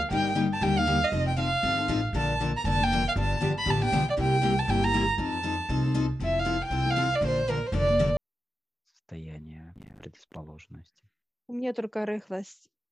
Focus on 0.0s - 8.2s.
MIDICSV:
0, 0, Header, 1, 4, 480
1, 0, Start_track
1, 0, Tempo, 253485
1, 216, Time_signature, 4, 2, 24, 8
1, 15471, End_track
2, 0, Start_track
2, 0, Title_t, "Violin"
2, 0, Program_c, 0, 40
2, 223, Note_on_c, 0, 79, 90
2, 667, Note_off_c, 0, 79, 0
2, 1001, Note_on_c, 0, 81, 84
2, 1187, Note_on_c, 0, 79, 91
2, 1215, Note_off_c, 0, 81, 0
2, 1483, Note_on_c, 0, 77, 101
2, 1511, Note_off_c, 0, 79, 0
2, 1976, Note_on_c, 0, 75, 90
2, 2004, Note_off_c, 0, 77, 0
2, 2408, Note_off_c, 0, 75, 0
2, 2419, Note_on_c, 0, 79, 77
2, 2608, Note_off_c, 0, 79, 0
2, 2643, Note_on_c, 0, 77, 87
2, 3791, Note_off_c, 0, 77, 0
2, 4103, Note_on_c, 0, 81, 80
2, 4530, Note_off_c, 0, 81, 0
2, 4858, Note_on_c, 0, 82, 86
2, 5029, Note_off_c, 0, 82, 0
2, 5071, Note_on_c, 0, 81, 97
2, 5366, Note_on_c, 0, 79, 112
2, 5394, Note_off_c, 0, 81, 0
2, 5811, Note_off_c, 0, 79, 0
2, 5843, Note_on_c, 0, 77, 80
2, 5920, Note_off_c, 0, 77, 0
2, 6045, Note_on_c, 0, 81, 85
2, 6462, Note_off_c, 0, 81, 0
2, 6783, Note_on_c, 0, 83, 90
2, 7003, Note_on_c, 0, 81, 97
2, 7032, Note_off_c, 0, 83, 0
2, 7247, Note_off_c, 0, 81, 0
2, 7284, Note_on_c, 0, 79, 105
2, 7699, Note_off_c, 0, 79, 0
2, 7760, Note_on_c, 0, 74, 94
2, 7838, Note_off_c, 0, 74, 0
2, 7965, Note_on_c, 0, 79, 99
2, 8690, Note_on_c, 0, 81, 86
2, 8719, Note_off_c, 0, 79, 0
2, 8897, Note_on_c, 0, 79, 95
2, 8926, Note_off_c, 0, 81, 0
2, 9161, Note_on_c, 0, 82, 112
2, 9189, Note_off_c, 0, 79, 0
2, 9628, Note_off_c, 0, 82, 0
2, 9863, Note_on_c, 0, 81, 80
2, 11205, Note_off_c, 0, 81, 0
2, 11813, Note_on_c, 0, 76, 64
2, 12104, Note_on_c, 0, 77, 71
2, 12133, Note_off_c, 0, 76, 0
2, 12539, Note_off_c, 0, 77, 0
2, 12581, Note_on_c, 0, 79, 78
2, 13074, Note_on_c, 0, 77, 88
2, 13103, Note_off_c, 0, 79, 0
2, 13541, Note_on_c, 0, 74, 83
2, 13570, Note_off_c, 0, 77, 0
2, 13702, Note_off_c, 0, 74, 0
2, 13762, Note_on_c, 0, 72, 74
2, 14199, Note_on_c, 0, 70, 70
2, 14228, Note_off_c, 0, 72, 0
2, 14511, Note_on_c, 0, 72, 71
2, 14540, Note_off_c, 0, 70, 0
2, 14667, Note_off_c, 0, 72, 0
2, 14702, Note_on_c, 0, 74, 95
2, 15364, Note_off_c, 0, 74, 0
2, 15471, End_track
3, 0, Start_track
3, 0, Title_t, "Steel-string acoustic guitar"
3, 0, Program_c, 1, 25
3, 204, Note_on_c, 1, 50, 67
3, 219, Note_on_c, 1, 55, 68
3, 234, Note_on_c, 1, 58, 70
3, 234, Note_on_c, 1, 63, 70
3, 234, Note_on_c, 1, 67, 69
3, 556, Note_off_c, 1, 50, 0
3, 563, Note_off_c, 1, 55, 0
3, 571, Note_off_c, 1, 58, 0
3, 571, Note_off_c, 1, 63, 0
3, 571, Note_off_c, 1, 67, 0
3, 664, Note_on_c, 1, 50, 70
3, 668, Note_on_c, 1, 55, 79
3, 678, Note_on_c, 1, 63, 89
3, 679, Note_on_c, 1, 58, 85
3, 685, Note_on_c, 1, 67, 92
3, 876, Note_off_c, 1, 50, 0
3, 878, Note_off_c, 1, 55, 0
3, 884, Note_off_c, 1, 58, 0
3, 884, Note_off_c, 1, 63, 0
3, 887, Note_off_c, 1, 67, 0
3, 1163, Note_on_c, 1, 50, 71
3, 1165, Note_on_c, 1, 55, 72
3, 1167, Note_on_c, 1, 63, 76
3, 1174, Note_on_c, 1, 67, 81
3, 1176, Note_on_c, 1, 58, 71
3, 1424, Note_off_c, 1, 67, 0
3, 1435, Note_off_c, 1, 50, 0
3, 1436, Note_off_c, 1, 55, 0
3, 1436, Note_off_c, 1, 63, 0
3, 1441, Note_off_c, 1, 58, 0
3, 1447, Note_on_c, 1, 67, 54
3, 1467, Note_on_c, 1, 63, 51
3, 1487, Note_on_c, 1, 58, 43
3, 1626, Note_off_c, 1, 58, 0
3, 1630, Note_off_c, 1, 63, 0
3, 1632, Note_off_c, 1, 67, 0
3, 1633, Note_on_c, 1, 50, 79
3, 1635, Note_on_c, 1, 55, 92
3, 1648, Note_on_c, 1, 58, 88
3, 1653, Note_on_c, 1, 63, 92
3, 1655, Note_on_c, 1, 67, 99
3, 1842, Note_off_c, 1, 50, 0
3, 1842, Note_off_c, 1, 55, 0
3, 1849, Note_off_c, 1, 58, 0
3, 1851, Note_off_c, 1, 63, 0
3, 1853, Note_off_c, 1, 67, 0
3, 2121, Note_on_c, 1, 60, 64
3, 2125, Note_on_c, 1, 53, 60
3, 2133, Note_on_c, 1, 63, 66
3, 2148, Note_on_c, 1, 69, 72
3, 2476, Note_off_c, 1, 60, 0
3, 2478, Note_off_c, 1, 53, 0
3, 2482, Note_off_c, 1, 63, 0
3, 2489, Note_off_c, 1, 69, 0
3, 2586, Note_on_c, 1, 60, 88
3, 2596, Note_on_c, 1, 53, 76
3, 2607, Note_on_c, 1, 63, 78
3, 2609, Note_on_c, 1, 69, 72
3, 2799, Note_off_c, 1, 60, 0
3, 2803, Note_off_c, 1, 53, 0
3, 2809, Note_off_c, 1, 63, 0
3, 2810, Note_off_c, 1, 69, 0
3, 3080, Note_on_c, 1, 53, 64
3, 3086, Note_on_c, 1, 60, 71
3, 3089, Note_on_c, 1, 63, 63
3, 3098, Note_on_c, 1, 69, 77
3, 3336, Note_off_c, 1, 69, 0
3, 3354, Note_off_c, 1, 53, 0
3, 3357, Note_off_c, 1, 60, 0
3, 3358, Note_off_c, 1, 63, 0
3, 3359, Note_on_c, 1, 69, 61
3, 3383, Note_on_c, 1, 63, 47
3, 3403, Note_on_c, 1, 60, 44
3, 3554, Note_off_c, 1, 63, 0
3, 3563, Note_off_c, 1, 60, 0
3, 3564, Note_off_c, 1, 69, 0
3, 3565, Note_on_c, 1, 53, 98
3, 3576, Note_on_c, 1, 63, 92
3, 3586, Note_on_c, 1, 60, 85
3, 3586, Note_on_c, 1, 69, 100
3, 3768, Note_off_c, 1, 53, 0
3, 3774, Note_off_c, 1, 63, 0
3, 3778, Note_off_c, 1, 60, 0
3, 3779, Note_off_c, 1, 69, 0
3, 4052, Note_on_c, 1, 50, 57
3, 4060, Note_on_c, 1, 53, 63
3, 4061, Note_on_c, 1, 58, 65
3, 4066, Note_on_c, 1, 69, 77
3, 4075, Note_on_c, 1, 62, 70
3, 4402, Note_off_c, 1, 50, 0
3, 4406, Note_off_c, 1, 53, 0
3, 4406, Note_off_c, 1, 58, 0
3, 4409, Note_off_c, 1, 69, 0
3, 4413, Note_off_c, 1, 62, 0
3, 4548, Note_on_c, 1, 50, 67
3, 4550, Note_on_c, 1, 53, 82
3, 4560, Note_on_c, 1, 58, 88
3, 4571, Note_on_c, 1, 69, 73
3, 4574, Note_on_c, 1, 62, 93
3, 4740, Note_off_c, 1, 50, 0
3, 4741, Note_off_c, 1, 53, 0
3, 4746, Note_off_c, 1, 58, 0
3, 4752, Note_off_c, 1, 69, 0
3, 4753, Note_off_c, 1, 62, 0
3, 5014, Note_on_c, 1, 53, 67
3, 5022, Note_on_c, 1, 50, 62
3, 5039, Note_on_c, 1, 58, 67
3, 5040, Note_on_c, 1, 62, 81
3, 5046, Note_on_c, 1, 69, 66
3, 5279, Note_off_c, 1, 69, 0
3, 5282, Note_off_c, 1, 53, 0
3, 5286, Note_off_c, 1, 50, 0
3, 5287, Note_off_c, 1, 62, 0
3, 5294, Note_off_c, 1, 58, 0
3, 5302, Note_on_c, 1, 69, 62
3, 5309, Note_on_c, 1, 62, 50
3, 5334, Note_on_c, 1, 58, 45
3, 5496, Note_off_c, 1, 69, 0
3, 5500, Note_off_c, 1, 62, 0
3, 5512, Note_off_c, 1, 58, 0
3, 5529, Note_on_c, 1, 50, 89
3, 5541, Note_on_c, 1, 53, 93
3, 5547, Note_on_c, 1, 58, 95
3, 5550, Note_on_c, 1, 69, 103
3, 5559, Note_on_c, 1, 62, 99
3, 5711, Note_off_c, 1, 50, 0
3, 5717, Note_off_c, 1, 53, 0
3, 5720, Note_off_c, 1, 58, 0
3, 5721, Note_off_c, 1, 69, 0
3, 5726, Note_off_c, 1, 62, 0
3, 5986, Note_on_c, 1, 50, 62
3, 6000, Note_on_c, 1, 53, 72
3, 6000, Note_on_c, 1, 59, 66
3, 6000, Note_on_c, 1, 62, 67
3, 6014, Note_on_c, 1, 67, 63
3, 6329, Note_off_c, 1, 50, 0
3, 6336, Note_off_c, 1, 53, 0
3, 6336, Note_off_c, 1, 59, 0
3, 6336, Note_off_c, 1, 62, 0
3, 6343, Note_off_c, 1, 67, 0
3, 6449, Note_on_c, 1, 50, 78
3, 6455, Note_on_c, 1, 53, 72
3, 6466, Note_on_c, 1, 62, 84
3, 6472, Note_on_c, 1, 59, 82
3, 6473, Note_on_c, 1, 67, 92
3, 6651, Note_off_c, 1, 50, 0
3, 6654, Note_off_c, 1, 53, 0
3, 6659, Note_off_c, 1, 62, 0
3, 6662, Note_off_c, 1, 59, 0
3, 6663, Note_off_c, 1, 67, 0
3, 6919, Note_on_c, 1, 50, 72
3, 6932, Note_on_c, 1, 53, 68
3, 6942, Note_on_c, 1, 59, 84
3, 6949, Note_on_c, 1, 62, 69
3, 6956, Note_on_c, 1, 67, 79
3, 7194, Note_off_c, 1, 50, 0
3, 7198, Note_off_c, 1, 67, 0
3, 7201, Note_off_c, 1, 53, 0
3, 7206, Note_off_c, 1, 59, 0
3, 7209, Note_off_c, 1, 62, 0
3, 7221, Note_on_c, 1, 67, 56
3, 7250, Note_on_c, 1, 62, 52
3, 7264, Note_on_c, 1, 59, 51
3, 7416, Note_off_c, 1, 67, 0
3, 7424, Note_off_c, 1, 59, 0
3, 7426, Note_off_c, 1, 62, 0
3, 7430, Note_on_c, 1, 50, 92
3, 7440, Note_on_c, 1, 53, 100
3, 7447, Note_on_c, 1, 59, 111
3, 7447, Note_on_c, 1, 67, 95
3, 7449, Note_on_c, 1, 62, 104
3, 7621, Note_off_c, 1, 50, 0
3, 7626, Note_off_c, 1, 53, 0
3, 7630, Note_off_c, 1, 59, 0
3, 7630, Note_off_c, 1, 67, 0
3, 7631, Note_off_c, 1, 62, 0
3, 7892, Note_on_c, 1, 48, 61
3, 7901, Note_on_c, 1, 55, 63
3, 7906, Note_on_c, 1, 64, 74
3, 7906, Note_on_c, 1, 67, 75
3, 7912, Note_on_c, 1, 58, 70
3, 8242, Note_off_c, 1, 48, 0
3, 8246, Note_off_c, 1, 55, 0
3, 8249, Note_off_c, 1, 64, 0
3, 8249, Note_off_c, 1, 67, 0
3, 8252, Note_off_c, 1, 58, 0
3, 8364, Note_on_c, 1, 48, 86
3, 8380, Note_on_c, 1, 55, 70
3, 8387, Note_on_c, 1, 58, 81
3, 8393, Note_on_c, 1, 64, 99
3, 8403, Note_on_c, 1, 67, 90
3, 8568, Note_off_c, 1, 48, 0
3, 8576, Note_off_c, 1, 55, 0
3, 8579, Note_off_c, 1, 58, 0
3, 8583, Note_off_c, 1, 64, 0
3, 8587, Note_off_c, 1, 67, 0
3, 8867, Note_on_c, 1, 48, 71
3, 8875, Note_on_c, 1, 55, 68
3, 8877, Note_on_c, 1, 58, 76
3, 8884, Note_on_c, 1, 67, 80
3, 8894, Note_on_c, 1, 64, 77
3, 9126, Note_off_c, 1, 67, 0
3, 9128, Note_off_c, 1, 48, 0
3, 9132, Note_off_c, 1, 55, 0
3, 9133, Note_off_c, 1, 58, 0
3, 9141, Note_off_c, 1, 64, 0
3, 9149, Note_on_c, 1, 67, 57
3, 9166, Note_on_c, 1, 64, 51
3, 9172, Note_on_c, 1, 58, 50
3, 9325, Note_off_c, 1, 58, 0
3, 9339, Note_off_c, 1, 67, 0
3, 9342, Note_off_c, 1, 64, 0
3, 9348, Note_on_c, 1, 58, 97
3, 9354, Note_on_c, 1, 48, 87
3, 9354, Note_on_c, 1, 55, 97
3, 9364, Note_on_c, 1, 64, 106
3, 9375, Note_on_c, 1, 67, 98
3, 9540, Note_off_c, 1, 58, 0
3, 9543, Note_off_c, 1, 48, 0
3, 9543, Note_off_c, 1, 55, 0
3, 9548, Note_off_c, 1, 64, 0
3, 9553, Note_off_c, 1, 67, 0
3, 9808, Note_on_c, 1, 53, 67
3, 9824, Note_on_c, 1, 63, 65
3, 9826, Note_on_c, 1, 60, 61
3, 9837, Note_on_c, 1, 69, 75
3, 10159, Note_off_c, 1, 53, 0
3, 10167, Note_off_c, 1, 63, 0
3, 10168, Note_off_c, 1, 60, 0
3, 10173, Note_off_c, 1, 69, 0
3, 10288, Note_on_c, 1, 53, 76
3, 10294, Note_on_c, 1, 60, 78
3, 10303, Note_on_c, 1, 69, 82
3, 10304, Note_on_c, 1, 63, 91
3, 10489, Note_off_c, 1, 53, 0
3, 10492, Note_off_c, 1, 60, 0
3, 10497, Note_off_c, 1, 63, 0
3, 10497, Note_off_c, 1, 69, 0
3, 10783, Note_on_c, 1, 53, 68
3, 10787, Note_on_c, 1, 60, 72
3, 10794, Note_on_c, 1, 63, 62
3, 10797, Note_on_c, 1, 69, 83
3, 11039, Note_off_c, 1, 69, 0
3, 11045, Note_off_c, 1, 53, 0
3, 11047, Note_off_c, 1, 60, 0
3, 11050, Note_off_c, 1, 63, 0
3, 11061, Note_on_c, 1, 69, 52
3, 11075, Note_on_c, 1, 63, 47
3, 11103, Note_on_c, 1, 60, 43
3, 11241, Note_off_c, 1, 60, 0
3, 11241, Note_off_c, 1, 69, 0
3, 11248, Note_off_c, 1, 63, 0
3, 11255, Note_on_c, 1, 53, 93
3, 11264, Note_on_c, 1, 60, 92
3, 11264, Note_on_c, 1, 69, 110
3, 11271, Note_on_c, 1, 63, 95
3, 11453, Note_off_c, 1, 53, 0
3, 11457, Note_off_c, 1, 60, 0
3, 11457, Note_off_c, 1, 69, 0
3, 11460, Note_off_c, 1, 63, 0
3, 11747, Note_on_c, 1, 60, 63
3, 11748, Note_on_c, 1, 53, 57
3, 11764, Note_on_c, 1, 69, 64
3, 11766, Note_on_c, 1, 64, 66
3, 12088, Note_off_c, 1, 60, 0
3, 12089, Note_off_c, 1, 53, 0
3, 12096, Note_off_c, 1, 69, 0
3, 12097, Note_off_c, 1, 64, 0
3, 12210, Note_on_c, 1, 53, 75
3, 12214, Note_on_c, 1, 60, 69
3, 12215, Note_on_c, 1, 64, 77
3, 12228, Note_on_c, 1, 69, 95
3, 12410, Note_off_c, 1, 53, 0
3, 12411, Note_off_c, 1, 60, 0
3, 12412, Note_off_c, 1, 64, 0
3, 12418, Note_off_c, 1, 69, 0
3, 12703, Note_on_c, 1, 60, 68
3, 12704, Note_on_c, 1, 53, 58
3, 12727, Note_on_c, 1, 69, 72
3, 12732, Note_on_c, 1, 64, 69
3, 12963, Note_off_c, 1, 69, 0
3, 12964, Note_off_c, 1, 60, 0
3, 12965, Note_off_c, 1, 53, 0
3, 12971, Note_off_c, 1, 64, 0
3, 12985, Note_on_c, 1, 69, 45
3, 12994, Note_on_c, 1, 64, 46
3, 13017, Note_on_c, 1, 60, 41
3, 13168, Note_off_c, 1, 60, 0
3, 13169, Note_off_c, 1, 64, 0
3, 13176, Note_off_c, 1, 69, 0
3, 13182, Note_on_c, 1, 53, 83
3, 13191, Note_on_c, 1, 60, 84
3, 13192, Note_on_c, 1, 64, 93
3, 13214, Note_on_c, 1, 69, 98
3, 13375, Note_off_c, 1, 53, 0
3, 13380, Note_off_c, 1, 60, 0
3, 13380, Note_off_c, 1, 64, 0
3, 13392, Note_off_c, 1, 69, 0
3, 13662, Note_on_c, 1, 50, 56
3, 13667, Note_on_c, 1, 53, 66
3, 13673, Note_on_c, 1, 62, 66
3, 13677, Note_on_c, 1, 58, 56
3, 13683, Note_on_c, 1, 69, 61
3, 14005, Note_off_c, 1, 50, 0
3, 14007, Note_off_c, 1, 53, 0
3, 14010, Note_off_c, 1, 62, 0
3, 14012, Note_off_c, 1, 58, 0
3, 14015, Note_off_c, 1, 69, 0
3, 14159, Note_on_c, 1, 53, 76
3, 14161, Note_on_c, 1, 50, 78
3, 14170, Note_on_c, 1, 62, 78
3, 14174, Note_on_c, 1, 58, 68
3, 14183, Note_on_c, 1, 69, 83
3, 14344, Note_off_c, 1, 50, 0
3, 14344, Note_off_c, 1, 53, 0
3, 14349, Note_off_c, 1, 62, 0
3, 14351, Note_off_c, 1, 58, 0
3, 14355, Note_off_c, 1, 69, 0
3, 14622, Note_on_c, 1, 50, 60
3, 14627, Note_on_c, 1, 53, 69
3, 14635, Note_on_c, 1, 58, 68
3, 14644, Note_on_c, 1, 62, 77
3, 14647, Note_on_c, 1, 69, 76
3, 14880, Note_off_c, 1, 69, 0
3, 14883, Note_off_c, 1, 50, 0
3, 14886, Note_off_c, 1, 53, 0
3, 14890, Note_off_c, 1, 58, 0
3, 14894, Note_off_c, 1, 62, 0
3, 14903, Note_on_c, 1, 69, 49
3, 14923, Note_on_c, 1, 62, 42
3, 14934, Note_on_c, 1, 58, 45
3, 15094, Note_off_c, 1, 69, 0
3, 15104, Note_off_c, 1, 62, 0
3, 15110, Note_off_c, 1, 58, 0
3, 15134, Note_on_c, 1, 50, 79
3, 15140, Note_on_c, 1, 53, 78
3, 15143, Note_on_c, 1, 69, 109
3, 15149, Note_on_c, 1, 62, 101
3, 15153, Note_on_c, 1, 58, 99
3, 15311, Note_off_c, 1, 50, 0
3, 15314, Note_off_c, 1, 53, 0
3, 15315, Note_off_c, 1, 69, 0
3, 15318, Note_off_c, 1, 62, 0
3, 15320, Note_off_c, 1, 58, 0
3, 15471, End_track
4, 0, Start_track
4, 0, Title_t, "Upright bass"
4, 0, Program_c, 2, 32
4, 203, Note_on_c, 2, 31, 81
4, 978, Note_off_c, 2, 31, 0
4, 1160, Note_on_c, 2, 39, 92
4, 1936, Note_off_c, 2, 39, 0
4, 2120, Note_on_c, 2, 29, 79
4, 2897, Note_off_c, 2, 29, 0
4, 3089, Note_on_c, 2, 31, 75
4, 3502, Note_off_c, 2, 31, 0
4, 3564, Note_on_c, 2, 33, 75
4, 3979, Note_off_c, 2, 33, 0
4, 4032, Note_on_c, 2, 34, 80
4, 4812, Note_off_c, 2, 34, 0
4, 5002, Note_on_c, 2, 29, 73
4, 5778, Note_off_c, 2, 29, 0
4, 5980, Note_on_c, 2, 31, 88
4, 6364, Note_off_c, 2, 31, 0
4, 6469, Note_on_c, 2, 31, 72
4, 6874, Note_off_c, 2, 31, 0
4, 6935, Note_on_c, 2, 33, 82
4, 7346, Note_off_c, 2, 33, 0
4, 7423, Note_on_c, 2, 35, 74
4, 7830, Note_off_c, 2, 35, 0
4, 7904, Note_on_c, 2, 36, 74
4, 8670, Note_off_c, 2, 36, 0
4, 8859, Note_on_c, 2, 31, 91
4, 9627, Note_off_c, 2, 31, 0
4, 9810, Note_on_c, 2, 41, 86
4, 10582, Note_off_c, 2, 41, 0
4, 10769, Note_on_c, 2, 36, 84
4, 11541, Note_off_c, 2, 36, 0
4, 11733, Note_on_c, 2, 29, 69
4, 12503, Note_off_c, 2, 29, 0
4, 12691, Note_on_c, 2, 36, 69
4, 13461, Note_off_c, 2, 36, 0
4, 13651, Note_on_c, 2, 34, 82
4, 14421, Note_off_c, 2, 34, 0
4, 14619, Note_on_c, 2, 29, 82
4, 15386, Note_off_c, 2, 29, 0
4, 15471, End_track
0, 0, End_of_file